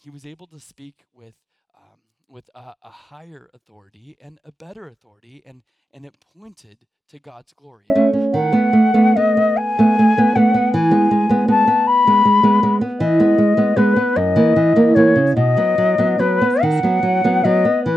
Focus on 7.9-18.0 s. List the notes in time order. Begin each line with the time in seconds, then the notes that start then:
Already playing: E5
7.95 A3 C#4
8.13 C#4
8.33 D#3 F#5
8.52 A3 B3
8.73 A3
8.94 A3 B3
9.16 A3 B3 D#5
9.37 B3
9.57 G#5
9.79 A3 B3
9.99 A3
10.18 A3 B3
10.35 A3 B3 F#5
10.54 B3
10.73 E3 G#5
10.91 G#3 B3
11.11 G#3
11.29 G#3 B3
11.48 G#3 B3 A5
11.68 B3
11.87 B5
12.07 G#3 B3
12.25 G#3
12.43 G#3 B3
12.63 G#3 B3
12.81 B3
12.99 E3 D#5
13.20 G#3 B3
13.38 G#3
13.57 G#3 B3
13.76 G#3 B3 B4
13.96 B3
14.16 F#2 D#5
14.36 E3 A#3
14.56 E3
14.76 E3 A#3
14.94 E3 A#3 C#5
15.16 C#3
15.35 B2 D#5
15.57 F#3 B3
15.78 F#3
15.98 F#3 B3
16.19 F#3 B3 B4
16.41 B3
16.62 D#3 F#5
16.83 F#3 B3
17.03 F#3
17.24 F#3 B3
17.44 F#3 B3 D#5
17.65 B3
17.84 E3 B4